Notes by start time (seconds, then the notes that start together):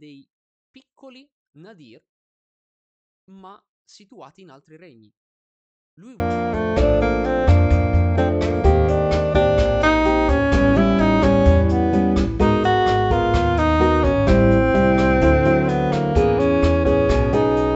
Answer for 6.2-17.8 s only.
Already playing: F2 F3 A#3 D4
6.30 closed hi-hat
6.53 A3, kick, closed hi-hat
6.76 A#1 A#2 F3 A3 D4, kick, cross-stick, closed hi-hat
7.00 A#3, closed hi-hat
7.24 C4, closed hi-hat
7.47 F2 F3 A#3 D4, kick, cross-stick, closed hi-hat
7.70 F2, kick, closed hi-hat
7.93 F2, closed hi-hat
8.17 F3 A3 C4 D4, closed hi-hat
8.41 A#3, kick, cross-stick, closed hi-hat
8.64 D#2 D#3 A#3 C4 G4, kick, closed hi-hat
8.88 D4, closed hi-hat
9.11 D#2, cross-stick, closed hi-hat
9.34 A#3 C4 D4 G4, kick, closed hi-hat
9.58 A#1 A#2, kick, cross-stick, closed hi-hat
9.81 D#4, closed hi-hat
10.05 A#3 C4 G4, closed hi-hat
10.28 D#2 C#4, kick, closed hi-hat
10.52 A1 A2 G3 B3 C#4, kick, cross-stick, closed hi-hat
10.75 G3 B3 C#4 E4, closed hi-hat
10.98 A1 D#4, closed hi-hat
11.22 G3 B3 C#4, kick, cross-stick, closed hi-hat
11.45 E2 E3, kick, closed hi-hat
11.63 C#4
11.69 B3, closed hi-hat
11.93 G3 B3 C#4, closed hi-hat
12.16 A1, kick, cross-stick, closed hi-hat
12.39 G#1 G#3 B3 D#4 F#4 A#4, kick, closed hi-hat
12.63 F#4, closed hi-hat
12.86 G#1, cross-stick, closed hi-hat
13.10 B3 F4 A#4, kick, closed hi-hat
13.33 D#2 D#3, kick, cross-stick, closed hi-hat
13.57 D#4, closed hi-hat
13.80 B3 F#4 A#4, closed hi-hat
14.04 G#1 C#4, kick, closed hi-hat
14.26 A1 A2 G3 C4 E4, kick, cross-stick, closed hi-hat
14.51 closed hi-hat
14.74 C2 G3 C4 E4, closed hi-hat
14.98 cross-stick, closed hi-hat
15.21 D2 D3 F#3 C4 E4, kick, closed hi-hat
15.45 F#3 C4 E4, closed hi-hat
15.68 B3, closed hi-hat
15.92 D2 A#3, cross-stick, closed hi-hat
16.15 E2 E3 B3 C#4 G#4, kick, closed hi-hat
16.39 C#4, closed hi-hat
16.62 E2, cross-stick, closed hi-hat
16.85 B3 C#4 G#4, kick, closed hi-hat
17.09 B1 B2, kick, cross-stick, closed hi-hat
17.33 B3 C#4 D#4 G#4, closed hi-hat
17.57 closed hi-hat